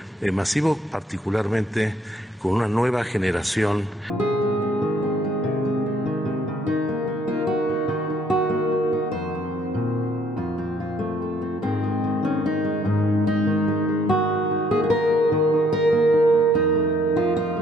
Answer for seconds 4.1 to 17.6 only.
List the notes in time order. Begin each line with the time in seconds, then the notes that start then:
4.20 C3 G#4
4.42 G#3
4.62 C4
4.82 D#3
5.03 C4
5.24 G#3
5.44 C3
5.65 G#3
5.86 C4
6.06 D#3
6.25 C3
6.48 C#3
6.67 D#3 D#4
6.89 A#3
7.07 A#3
7.27 A#3 F4
7.47 F#4
7.69 D#4
7.88 D#3 D#4
8.10 D#4
8.30 F#4
8.49 A#3
8.72 D#4
8.93 D#4
9.12 F2 C5
9.35 C4
9.74 A#2
10.37 F2 F4
10.58 C4
10.80 F4
10.99 A3
11.22 A4
11.42 C4
11.62 G#2 D#3 G#3 C4
11.84 G#3
12.04 D#3
12.23 D#3 C#4
12.46 D#4
12.65 G#3
12.85 G#2 G#3
13.27 D#4
13.47 D#3
13.68 G#3
13.88 G#3
14.09 D#3 F#4
14.51 D#4
14.71 A#3 G#4
14.83 G#4
14.90 A#4
15.32 D#3 D#4
15.53 D#4
15.73 A#4
15.92 A#3
16.13 D#4
16.33 D#4
16.54 F2 D#4
16.75 A3
17.16 F3 F4
17.37 F4
17.57 A3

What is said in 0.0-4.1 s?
eh, masivo, particularmente con una nueva generación